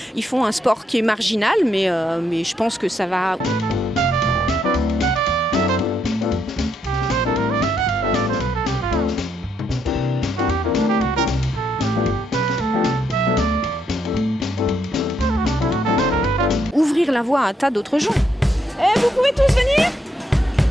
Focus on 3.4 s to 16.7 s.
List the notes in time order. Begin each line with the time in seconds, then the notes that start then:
3.44 A1 B4, snare, hi-hat pedal, ride
3.60 A4, ride
3.70 G1 G3 B3 D4 F4 A4, ride
3.96 F1 F5, snare, hi-hat pedal, ride
4.12 D5
4.22 E1, ride
4.48 E2 E5, snare, hi-hat pedal, ride
4.63 F#3 C4 D4 E4 B4 D5, muted upright bass stroke
4.74 D2, ride
4.89 ride
5.00 C2 F#5, snare, hi-hat pedal, ride
5.15 D5, muted upright bass stroke, ride
5.26 E2, ride
5.52 F#2 F#3 C4 D4 E4 A4 E5, snare, hi-hat pedal, ride
5.68 C5, ride
5.78 G2 G3 B3 D4 F4 A4, ride
6.04 A2, snare, hi-hat pedal, ride
6.21 G3 B3 D4 F4 A4, ride
6.31 F2, ride
6.46 muted upright bass stroke, snare
6.56 D2, snare, hi-hat pedal, ride
6.72 muted upright bass stroke, ride
6.83 C2 G4, ride
6.93 snare
7.01 snare
7.09 A#1 C5, snare, hi-hat pedal, ride
7.25 G3 C4 D4 E4 A4 A#4
7.36 A1 A#4, ride
7.51 D5
7.61 G1 E5, snare, hi-hat pedal, ride
7.77 F#5, kick, ride
7.87 G1 F5, ride
8.02 G3 B3 D4 F4 A4 E5
8.13 A1 D5, snare, hi-hat pedal, ride
8.23 snare
8.29 C5, snare
8.39 B1 B4, ride
8.55 A4
8.65 C2 G4, snare, hi-hat pedal, ride
8.73 B1
8.81 G1 F4
8.90 D2 F3 A3 C4 D4 A4, ride
9.07 snare
9.17 F2, snare, hi-hat pedal, ride
9.43 G2
9.59 mid tom
9.69 B2, snare, hi-hat pedal
9.85 E3 A#3 C4 D4 G4, muted upright bass stroke, kick, crash
9.95 C3
10.22 G2, snare, hi-hat pedal, ride
10.37 E3 A#3 C4 D4 F#4 G4, ride
10.48 E2 G4, ride
10.64 E3 A#3 C4 D4 A#4
10.74 D2 D4, snare, hi-hat pedal, ride
10.89 G4
11.00 C#2 F#4, ride
11.16 E3 G3 A#3 C#4 G4 A#4
11.27 C2, snare, hi-hat pedal, ride
11.43 ride
11.53 A#1 A4
11.79 A1 G4, snare, hi-hat pedal, ride
11.95 F3 A3 B3 D4 G4
12.05 G1, ride
12.22 muted upright bass stroke
12.32 B1 B4, snare, hi-hat pedal, ride
12.41 snare
12.48 snare, ride
12.58 D2 A4, ride
12.74 F3 A3 B3 D4 G4
12.84 C2, snare, hi-hat pedal, ride
13.10 B1 E5, ride
13.26 F#3 A3 B3 D4 A4
13.37 D2 D5, snare, hi-hat pedal, ride
13.63 E2, ride
13.88 F2, snare, hi-hat pedal, ride
14.04 G3 A3 C4 E4 A4, ride
14.14 A2, ride
14.40 G2, snare, hi-hat pedal, ride
14.57 G3 A3 C4 E4 A4, ride
14.66 F#2, ride
14.84 ride
14.92 E2 G3 A3 C4 E4 A4, snare, hi-hat pedal, ride
15.10 ride
15.18 D2 C5, snare, ride
15.30 A4
15.35 F#4, kick
15.44 C2 D4, snare, hi-hat pedal, ride
15.60 F#3 C4 D4 E4 A4, ride
15.71 A1 F#4, ride
15.85 F#3 C4 D4 E4 A4
15.89 A4
15.96 F#1 C5, snare, hi-hat pedal, ride
16.11 A#4, kick
16.23 G1 B4, ride
16.38 G3 B3 D4 F4 A4
16.49 A1, snare, hi-hat pedal, ride
16.66 ride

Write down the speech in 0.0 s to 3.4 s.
ils font un sport qui est marginal, mais, euh, mais je pense que ça va